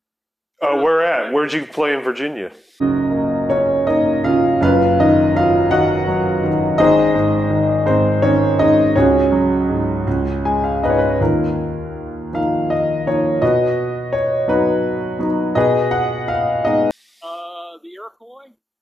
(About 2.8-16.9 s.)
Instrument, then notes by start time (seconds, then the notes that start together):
grand piano
Already playing: F#1 F#2 C#3 D#4 F#4 A#4 D#5
3.10 A#3
3.49 C#3 C#4 C#5
3.87 A#3 D#4 D#5
4.24 C#3 F4 F5
4.61 F#1 F#2 F4 B4 F5
4.99 D#3 D#4 D#5
5.35 F#3 F4 F5
5.71 D#3 F#4 D#5 F#5
6.08 F#3
6.44 D#3
6.78 G#1 G#2 D#4 G#4 C5 D#5
7.15 G#2
7.50 D#3
7.86 G#2 C4 C5
8.22 D#3 C#4 C#5
8.59 G#2 D#4 D#5
8.96 C#2 C#4 F#4 G#4 C#5
9.32 F#3
9.69 G#2
10.07 C#2
10.45 G#3 G#5
10.64 F5
10.83 G#2 B4 D#5
10.90 C#5
10.98 B4
11.20 D#2 D#4 F4 A#4
12.33 F3 A#3 D#4 F5
12.70 D#5
13.07 F3 A#3 D#4 C#5
13.42 B2 F#4 B4 D#5
14.13 C#5
14.48 F#3 B3 D#4 F#4 B4
15.19 F#3 B3 D#4
15.55 B2 G#4 B4 D#5
15.91 F#5
16.28 F5
16.65 G#3 B3 D#4 D#5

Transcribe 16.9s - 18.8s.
Uh, the Iroquois,